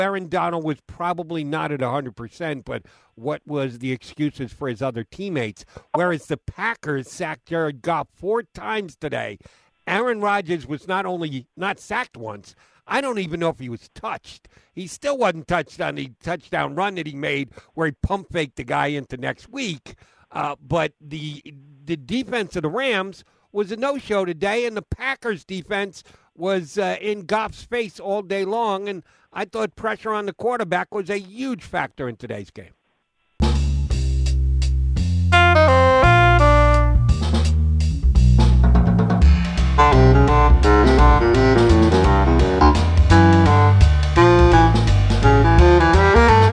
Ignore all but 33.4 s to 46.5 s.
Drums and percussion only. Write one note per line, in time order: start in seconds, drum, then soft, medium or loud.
33.42 snare medium
33.42 open hi-hat soft
33.55 open hi-hat soft
33.90 kick soft
33.90 open hi-hat soft
34.26 closed hi-hat soft
34.62 closed hi-hat soft
34.97 kick soft
34.97 open hi-hat soft
35.32 closed hi-hat medium
35.68 open hi-hat soft
36.03 kick soft
36.03 open hi-hat soft
36.38 open hi-hat soft
36.74 closed hi-hat medium
37.09 kick soft
37.09 open hi-hat soft
37.21 snare soft
37.33 snare soft
37.45 closed hi-hat medium
37.80 open hi-hat soft
38.15 kick soft
38.15 open hi-hat soft
38.38 snare medium
38.52 high tom soft
38.63 mid tom medium
38.75 mid tom medium
38.87 mid tom medium
38.99 mid tom medium
39.10 mid tom medium
39.22 kick medium
39.22 crash medium
39.44 ride soft
39.57 kick soft
39.57 hi-hat pedal soft
39.57 ride medium
39.92 kick soft
39.92 ride medium
40.27 kick soft
40.27 ride soft
40.50 kick soft
40.63 kick soft
40.63 hi-hat pedal medium
40.63 ride medium
40.86 snare soft
40.98 kick soft
40.98 ride medium
41.34 kick soft
41.34 ride medium
41.57 snare soft
41.69 kick soft
41.69 hi-hat pedal medium
41.69 ride medium
41.81 snare soft
41.92 snare soft
41.92 ride soft
42.04 kick soft
42.04 ride medium
42.39 kick soft
42.39 ride medium
42.62 kick soft
42.75 kick soft
42.75 snare soft
42.75 hi-hat pedal medium
42.75 ride medium
42.97 kick medium
42.97 ride soft
43.10 kick soft
43.10 hi-hat pedal medium
43.10 ride medium
43.32 ride soft
43.45 kick soft
43.45 ride medium
43.80 kick soft
43.80 hi-hat pedal medium
43.80 ride medium
44.03 ride medium
44.16 kick soft
44.16 ride medium
44.39 kick soft
44.39 ride soft
44.51 kick soft
44.51 ride medium
44.74 snare medium
44.87 kick soft
44.87 hi-hat pedal medium
44.87 ride medium
45.10 snare soft
45.10 ride soft
45.22 kick soft
45.22 ride medium
45.58 kick soft
45.58 ride medium
45.80 ride soft
45.93 kick soft
45.93 hi-hat pedal medium
45.93 ride medium
46.16 kick medium
46.16 ride soft
46.28 kick soft
46.28 ride medium
46.41 snare soft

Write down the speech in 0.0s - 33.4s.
Aaron Donald was probably not at 100%, but what was the excuses for his other teammates? Whereas the Packers sacked Jared Goff four times today Aaron Rodgers was not only not sacked once, I don't even know if he was touched. He still wasn't touched on the touchdown run that he made where he pump faked the guy into next week. Uh, but the the defense of the Rams was a no show today, and the Packers defense was uh, in Goff's face all day long. And I thought pressure on the quarterback was a huge factor in today's game.